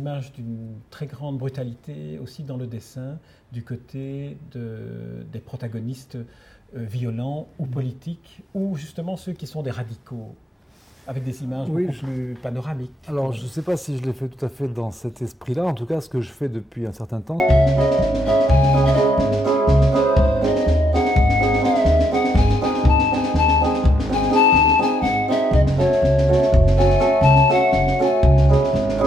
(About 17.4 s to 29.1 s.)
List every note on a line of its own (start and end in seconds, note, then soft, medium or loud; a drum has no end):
17.48 17.79 C#2 medium
17.48 17.76 E5 medium
17.48 kick medium
17.66 snare soft
17.75 18.25 G#3 medium
17.75 17.94 C#4 soft
17.75 17.94 E4 medium
17.75 17.94 G#4 medium
17.75 18.04 D#5 medium
17.79 snare soft
17.91 snare soft
17.99 18.29 G#1 medium
17.99 snare soft
18.14 snare soft
18.26 18.72 G#3 medium
18.26 18.44 C#4 medium
18.26 18.44 E4 medium
18.26 18.44 G#4 medium
18.26 18.48 E5 medium
18.26 snare soft
18.40 snare soft
18.49 18.90 C#2 loud
18.49 18.87 G#5 loud
18.49 kick medium
18.63 snare soft
18.73 18.93 G#3 medium
18.73 18.90 C#4 soft
18.73 18.91 E4 medium
18.73 18.91 G#4 medium
18.73 snare soft
18.85 18.95 E5 medium
18.85 snare soft
18.93 19.43 G#3 medium
18.93 19.12 C#4 medium
18.93 19.12 E4 medium
18.93 19.12 G#4 medium
18.93 19.16 D#5 medium
18.93 snare soft
19.18 19.34 G#1 loud
19.18 snare soft
19.31 snare soft
19.44 19.91 G#3 medium
19.44 19.62 C#4 medium
19.44 19.62 E4 medium
19.44 19.62 G#4 medium
19.44 snare soft
19.67 19.84 C#2 medium
19.67 snare soft
19.81 snare soft
19.92 20.22 G#3 medium
19.92 20.11 C#4 medium
19.92 20.11 E4 medium
19.92 20.11 G#4 medium
19.92 20.47 C5 medium
19.92 snare soft
20.17 20.47 G#1 medium
20.17 kick medium
20.41 20.92 G#3 medium
20.41 20.60 C4 medium
20.41 20.60 D#4 medium
20.41 20.61 G#4 medium
20.41 snare soft
20.46 20.95 D#5 medium
20.55 snare soft
20.66 20.96 D#2 medium
20.66 snare soft
20.93 21.38 G#3 medium
20.93 21.11 C4 medium
20.93 21.11 D#4 medium
20.93 21.11 G#4 medium
20.93 21.66 F#5 loud
20.93 snare soft
21.05 snare soft
21.16 21.57 G#1 loud
21.16 kick medium
21.29 snare soft
21.40 21.60 G#3 medium
21.40 21.57 C4 medium
21.40 21.58 D#4 medium
21.40 21.58 G#4 medium
21.40 snare soft
21.53 snare soft
21.61 22.10 G#3 medium
21.61 21.79 C4 medium
21.61 21.79 D#4 medium
21.61 21.80 G#4 medium
21.61 22.14 E5 loud
21.61 snare soft
21.75 snare soft
21.85 22.01 D#2 medium
21.85 snare soft
21.99 snare soft
22.11 22.60 G#3 medium
22.11 22.29 C4 medium
22.11 22.30 D#4 medium
22.11 22.30 G#4 medium
22.11 22.38 F#5 medium
22.11 snare soft
22.24 snare soft
22.34 22.51 G#1 loud
22.34 22.63 G#5 loud
22.34 kick medium
22.34 snare soft
22.49 snare soft
22.61 22.90 G#3 medium
22.61 22.79 C4 medium
22.61 22.79 D#4 medium
22.61 22.79 G#4 medium
22.61 22.90 G#5 medium
22.61 snare soft
22.74 snare soft
22.84 23.14 G#1 medium
22.84 kick medium
22.88 23.17 A5 medium
22.99 snare soft
23.11 23.59 G#3 medium
23.11 23.29 C4 medium
23.11 23.30 D#4 medium
23.11 23.30 G#4 medium
23.11 snare soft
23.16 23.37 G#5 medium
23.23 snare soft
23.34 23.64 D#2 medium
23.34 23.66 A5 medium
23.34 snare soft
23.48 snare soft
23.60 24.08 G#3 medium
23.60 23.79 C4 medium
23.60 23.79 D#4 soft
23.60 23.80 G#4 medium
23.60 snare soft
23.65 23.86 G#5 medium
23.74 snare soft
23.84 24.25 G#1 loud
23.84 kick medium
23.99 snare soft
24.09 24.29 G#3 medium
24.09 24.26 C4 medium
24.09 24.26 D#4 medium
24.09 24.27 G#4 medium
24.09 snare soft
24.14 24.36 G#5 loud
24.22 snare soft
24.30 24.77 G#3 medium
24.30 24.47 C4 medium
24.30 24.48 D#4 medium
24.30 24.48 G#4 medium
24.30 snare soft
24.34 24.84 A5 loud
24.52 24.69 D#2 loud
24.52 snare soft
24.68 snare soft
24.78 25.27 G#3 medium
24.78 24.97 C4 medium
24.78 24.97 D#4 medium
24.78 24.97 G#4 medium
24.78 25.03 G#5 medium
24.78 snare soft
25.02 25.19 G#1 medium
25.02 25.29 F#5 loud
25.02 snare soft
25.28 25.59 G#3 medium
25.28 25.47 C4 medium
25.28 25.47 D#4 medium
25.28 25.48 G#4 medium
25.28 25.51 E5 medium
25.28 snare soft
25.51 25.82 F#1 medium
25.51 25.60 D#5 medium
25.51 kick medium
25.66 snare soft
25.77 25.96 A3 medium
25.77 25.96 C#4 medium
25.77 25.97 F#4 medium
25.77 25.97 A4 medium
25.77 26.49 C#5 medium
25.77 snare soft
25.92 snare soft
26.02 26.33 C#2 medium
26.02 snare soft
26.18 snare soft
26.28 26.47 A3 medium
26.28 26.47 C#4 medium
26.28 26.47 F#4 medium
26.28 26.48 A4 medium
26.28 snare soft
26.42 snare soft
26.52 26.94 F#1 loud
26.52 kick medium
26.67 snare soft
26.76 26.94 A3 medium
26.76 26.95 C#4 medium
26.76 26.95 F#4 medium
26.76 26.95 A4 medium
26.76 27.24 G#5 loud
26.76 snare soft
26.90 snare soft
27.00 27.17 A3 medium
27.00 27.17 C#4 medium
27.00 27.17 F#4 medium
27.00 27.17 A4 medium
27.00 snare soft
27.21 27.38 C#2 loud
27.21 27.54 A5 loud
27.21 snare soft
27.36 snare soft
27.49 27.67 A3 medium
27.49 27.67 C#4 medium
27.49 27.67 F#4 medium
27.49 27.67 A4 medium
27.49 28.02 F#5 medium
27.49 snare soft
27.72 27.89 F#1 medium
27.72 snare soft
27.87 snare soft
27.99 28.17 A3 medium
27.99 28.17 C#4 medium
27.99 28.17 F#4 medium
27.99 28.17 A4 medium
27.99 snare soft
28.04 28.71 G#5 medium
28.23 28.53 C#2 medium
28.23 kick medium
28.37 snare soft
28.49 28.97 G#3 medium
28.49 28.67 C#4 medium
28.49 28.67 E4 medium
28.49 28.67 G#4 medium
28.49 snare soft
28.64 snare soft
28.73 29.03 G#1 medium
28.73 snare soft
28.89 snare soft
28.98 29.06 G#3 medium
28.98 29.06 C#4 medium
28.98 29.06 E4 medium
28.98 29.06 G#4 medium
29.03 snare soft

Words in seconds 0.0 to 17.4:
images d'une très grande brutalité aussi dans le dessin du côté des protagonistes euh, violents ou politiques ou justement ceux qui sont des radicaux avec des images beaucoup plus panoramiques. Alors, je ne sais pas si je l'ai fait tout à fait dans cet esprit-là. En tout cas, ce que je fais depuis un certain temps,